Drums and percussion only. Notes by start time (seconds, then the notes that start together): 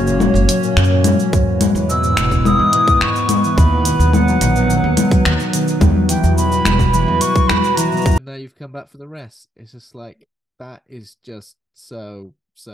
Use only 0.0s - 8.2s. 0.07 cabasa
0.20 low conga, cabasa
0.35 cabasa
0.49 closed hi-hat, cabasa
0.63 cabasa
0.77 finger snap, cabasa
0.84 cabasa
1.04 closed hi-hat, low conga, cabasa
1.19 cabasa
1.33 kick, cabasa
1.61 closed hi-hat, low conga, cabasa
1.75 cabasa
1.90 cabasa
2.03 cabasa
2.17 finger snap, closed hi-hat, cabasa
2.31 kick, cabasa
2.45 low conga, cabasa
2.73 closed hi-hat
2.88 kick, cabasa
3.01 finger snap
3.16 cabasa
3.29 closed hi-hat, low conga, cabasa
3.44 cabasa
3.58 kick, cabasa
3.85 closed hi-hat, cabasa
4.00 cabasa
4.13 low conga, cabasa
4.28 cabasa
4.41 closed hi-hat, cabasa
4.56 cabasa
4.70 cabasa
4.97 closed hi-hat, low conga, cabasa
5.11 kick, cabasa
5.25 finger snap, cabasa
5.40 cabasa
5.53 closed hi-hat, cabasa
5.68 cabasa
5.81 kick, low conga, cabasa
6.09 closed hi-hat, cabasa
6.24 cabasa
6.38 cabasa
6.52 cabasa
6.65 finger snap, low conga, cabasa
6.79 kick, cabasa
6.94 cabasa
7.21 closed hi-hat, cabasa
7.36 kick, cabasa
7.49 finger snap, low conga, cabasa
7.64 cabasa
7.77 closed hi-hat, cabasa
7.92 cabasa
7.97 cabasa
8.01 cabasa
8.06 kick, cabasa
8.11 cabasa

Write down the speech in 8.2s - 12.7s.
And now you've come back for the rest. It's just like that is just so so.